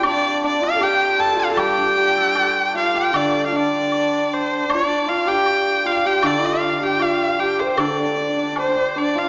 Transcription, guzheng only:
\new Staff \with { instrumentName = "Guzheng" } { \clef bass \time 2/4 \tempo 4 = 77 d4 r4 | g16 d'16 g'16 a'16 d''4 | d2~ | d4 r4 |
d2 | d2 | }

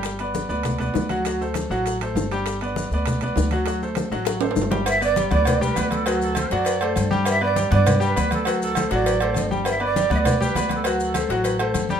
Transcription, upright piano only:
\new Staff \with { instrumentName = "Upright piano" } { \time 4/4 \key g \major \tempo 4 = 200 <g g' g''>8 <b b' d''>4 <b b' d''>4 <b b' d''>4 <fis fis' fis''>8 | <fis fis' fis''>8 <a a' c''>4 <fis fis' fis''>4 <a a' c''>4 <g g' g''>8~ | <g g' g''>8 <b b' d''>4 <b b' d''>4 <b b' d''>4 <fis fis' fis''>8 | <fis fis' fis''>8 <a a' c''>4 <fis fis' fis''>4 <a a' c''>4 <g g' g''>8 |
r8 <b b' d''>8 <g g' g''>8 <b b' d''>4 <g g' g''>8 <b b' d''>4 | <fis fis' fis''>4 <a a' c''>8 <fis fis' fis''>4 <a a' c''>4 <g g' g''>8~ | <g g' g''>8 <b b' d''>8 <g g' g''>8 <b b' d''>4 <g g' g''>8 <b b' d''>4 | <fis fis' fis''>4 <a a' c''>8 <fis fis' fis''>4 <a a' c''>4 <g g' g''>8~ |
<g g' g''>8 <b b' d''>8 <g g' g''>8 <b b' d''>4 <g g' g''>8 <b b' d''>4 | <fis fis' fis''>4 <a a' c''>8 <fis fis' fis''>4 <a a' c''>4 <g g' g''>8 | }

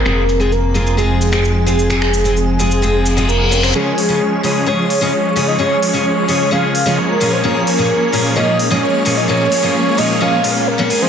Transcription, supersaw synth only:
\new Staff \with { instrumentName = "Supersaw synth" } { \time 4/4 \key bes \minor \tempo 4 = 130 r1 | r1 | <f aes des' aes' des''>8 <f aes des' aes' des''>4 <f aes des' aes' des''>8 <f aes des' aes' des''>16 r8 <f aes des' aes' ees''>16 <f aes des' aes' des''>8 <f aes des' aes' des''>8 | <f aes des' aes' des''>8 <f aes des' aes' des''>4 <f aes des' aes' des''>8 <f aes des' aes' des''>16 r8 <f aes des' aes' ees''>16 <f aes des' aes' des''>8 <f aes des' aes' des''>8 |
<f bes des' aes' des''>8 <f bes des' aes' des''>4 <f bes des' aes' des''>8 <f bes des' aes' des''>16 r8 <f bes des' aes' ees''>16 <f bes des' aes' des''>8 <f bes des' aes' des''>8 | <f bes des' aes' des''>8 <f bes des' aes' des''>4 <f bes des' aes' des''>8 <f bes des' aes' des''>16 r4. <f bes des' aes' ees''>16 | }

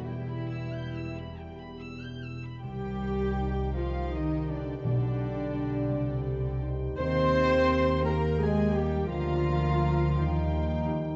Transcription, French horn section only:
\new Staff \with { instrumentName = "French horn section" } { \time 6/8 \key e \minor \tempo 4. = 56 << { g'2~ g'8 r8 | \key c \minor g'2.~ | g'2. | g'2. |
f'4. ees'4. | } \\ { e2~ e8 r8 | ees2. | g2. | bes2.~ |
bes4. g4. | } >> }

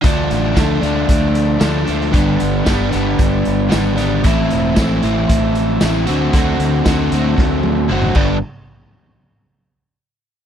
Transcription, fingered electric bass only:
\new Staff \with { instrumentName = "Fingered electric bass" } { \clef bass \time 4/4 \key d \mixolydian \tempo 4 = 115 d,8 a,,8 d,8 d,8 d,4 d,8 d,8 | g,,8 g,,8 g,,8 g,,8 g,,8 g,,8 aes,,4 | a,,8 e,,8 a,,8 a,,8 a,,4 a,,8 d,8 | d,8 d,8 d,8 d,8 d,8 d,8 fis,,8 g,,8 |
r1 | }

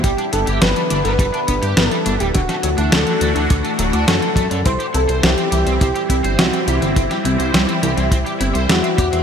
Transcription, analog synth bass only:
\new Staff \with { instrumentName = "Analog synth bass" } { \clef bass \time 4/4 \key c \lydian \tempo 4 = 104 g,,16 r16 g,,16 g,,16 g,,16 r16 g,,16 g,,16 g,,16 r16 g,,16 g,16 g,,16 r16 g,,16 d,,16 | d,,16 r16 d,16 d,16 d,16 r16 d,16 d,16 d,16 r16 d,,16 d,16 fis,16 r16 fis,16 fis,16 | c,16 r16 c,16 c,16 c,16 r16 c,16 c,16 c,16 r16 c,16 g,,16 c,16 r16 c,16 g,,16 | g,,16 r16 c,16 c,16 c,16 r16 c,16 c,16 c,16 r16 g,,16 c,16 e,16 r16 e,16 e,16 | }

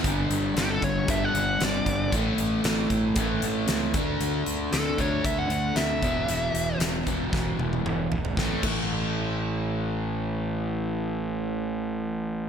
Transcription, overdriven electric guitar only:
\new Staff \with { instrumentName = "Overdriven electric guitar" } { \clef bass \time 4/4 \key g \lydian \tempo 4 = 115 <g, d g>2 <g, d g>2 | <a, e a>2 <a, e a>4. <d a d'>8~ | <d a d'>4. <d a d'>2 <e, b, e>8~ | <e, b, e>4. <e, b, e>2 r8 |
<a, e a>8 <a, e a>2.~ <a, e a>8~ | <a, e a>1 | }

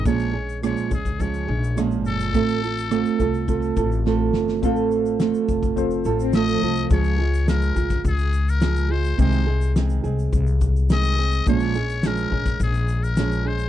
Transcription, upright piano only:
\new Staff \with { instrumentName = "Upright piano" } { \time 4/4 \key des \major \tempo 4 = 105 r1 | r1 | <c' f' a' f''>4.~ <c' f' a' f''>16 r16 <c' f' a' c''>4.~ <c' f' a' c''>16 r16 | r1 |
r1 | r1 | }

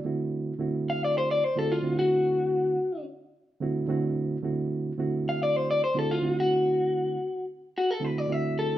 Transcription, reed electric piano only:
\new Staff \with { instrumentName = "Reed electric piano" } { \time 4/4 \key d \mixolydian \tempo 4 = 109 <d a c' e' fis'>8. r16 <d a c' e' fis'>4. r16 <d a c' e' fis'>8 <d a c' e' fis'>8.~ | <d a c' e' fis'>4 r4. <d a c' e' fis'>8 <d a c' e' fis'>8. r16 | <d a c' e' fis'>8. r16 <d a c' e' fis'>4. r16 <d a c' e' fis'>8 <d a c' e' fis'>8.~ | <d a c' e' fis'>4 r4. <d a c' e' fis'>8 <d a c' e' fis'>8. r16 | }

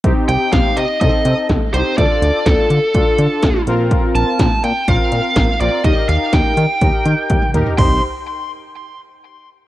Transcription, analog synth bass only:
\new Staff \with { instrumentName = "Analog synth bass" } { \clef bass \time 4/4 \key c \dorian \tempo 4 = 124 c,16 r16 c,16 r16 c,16 r16 c16 r16 c,16 r16 c16 r16 c,16 r16 c,16 r16 | d,16 r16 d,16 r16 d,16 r16 d16 r16 d,16 r16 d16 r16 d,16 r16 bes,,8~ | bes,,16 r16 bes,,16 r16 bes,,16 r16 bes,16 r16 bes,,16 r16 bes,16 r16 bes,,16 r16 bes,,16 r16 | ees,16 r16 ees,16 r16 ees,16 r16 ees16 r16 ees,16 r16 ees16 r16 ees,16 r16 ees,16 r16 |
c,8 r2. r8 | }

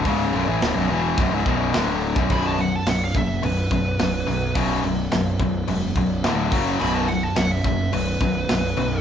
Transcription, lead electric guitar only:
\new Staff \with { instrumentName = "Lead electric guitar" } { \time 4/4 \key b \minor \tempo 4 = 107 r1 | b''16 a''16 fis''16 a''16 fis''16 eis''16 e''8 b'2 | r1 | b''16 a''16 fis''16 a''16 fis''16 e''16 e''8 b'2 | }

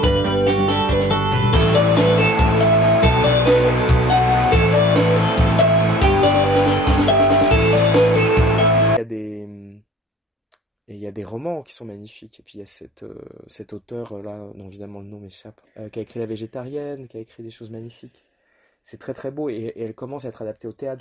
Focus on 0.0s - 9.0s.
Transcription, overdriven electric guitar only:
\new Staff \with { instrumentName = "Overdriven electric guitar" } { \time 7/8 \key a \dorian \tempo 4 = 140 r2. r8 | <a, e a c' e' a'>8 <a c' e' a'>8 <a c' e' a'>4. <a c' e' a'>8 <a, e a c' e' a'>8 | <b, ees fis b ees' a'>8 <fis b ees' a'>8 <fis b ees' a'>4. <fis b ees' a'>8 <b, ees fis b ees' a'>8 | <a, e a c' e' a'>8 <a c' e' a'>8 <a c' e' a'>4. <a c' e' a'>8 <a, e a c' e' a'>8 |
<g, d g b d' g'>8 <g b d' g'>8 <g b d' g'>4. <g b d' g'>8 <g, d g b d' g'>8 | <a, e a c' e' a'>8 <a c' e' a'>8 <a c' e' a'>4. <a c' e' a'>8 <a, e a c' e' a'>8 | }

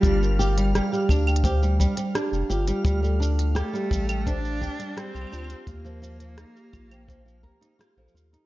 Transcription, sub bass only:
\new Staff \with { instrumentName = "Sub bass" } { \clef bass \time 4/4 \key g \minor \tempo 4 = 85 g,,4 r8 d,4 r8. f,,16 g,,16 r16 | d,4 r8 a,,4 r8. c,16 d,16 r16 | ees,4 r8 bes,,4 r8. bes,,16 ees,16 r16 | }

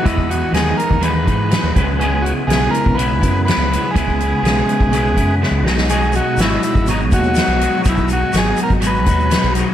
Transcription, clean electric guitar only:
\new Staff \with { instrumentName = "Clean electric guitar" } { \clef bass \time 4/4 \key b \mixolydian \tempo 4 = 123 <e gis b dis'>8 <gis b dis'>8 <e gis b dis'>4 <e gis b dis'>8 <gis b dis'>8 <e gis b dis'>8 <cis gis b e'>8 | <cis gis b e'>8 <gis b e'>8 <cis gis b e'>4 <cis gis b e'>8 <gis b e'>8 <cis gis b e'>8 <gis b e'>8 | <cis gis b e'>8 <gis b e'>8 <cis gis b e'>4 <cis gis b e'>8 <gis b e'>8 <cis gis b e'>8 <b, fis gis dis'>8 | <b, fis gis dis'>8 <fis gis dis'>8 <b, fis gis dis'>4 <b, fis gis dis'>8 <fis gis dis'>8 <b, fis gis dis'>8 <fis gis dis'>8 |
<b, fis gis dis'>8 <fis gis dis'>8 <b, fis gis dis'>4 <b, fis gis dis'>8 <fis gis dis'>8 <b, fis gis dis'>8 <fis gis dis'>8 | }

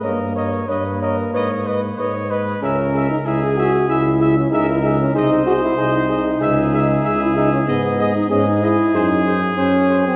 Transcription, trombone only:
\new Staff \with { instrumentName = "Trombone" } { \time 4/4 \key cis \dorian \tempo 4 = 95 ais4 ais2~ ais8 r8 | cis'8. dis'16 e'16 gis'16 fis'8 e'8. cis'16 dis'16 e'16 dis'16 cis'16 | dis'8 fis'16 e'16 dis'2~ dis'16 e'16 dis'16 cis'16 | b8. dis'16 cis'16 dis'16 e'8 dis'8. r16 cis'8. bis16 | }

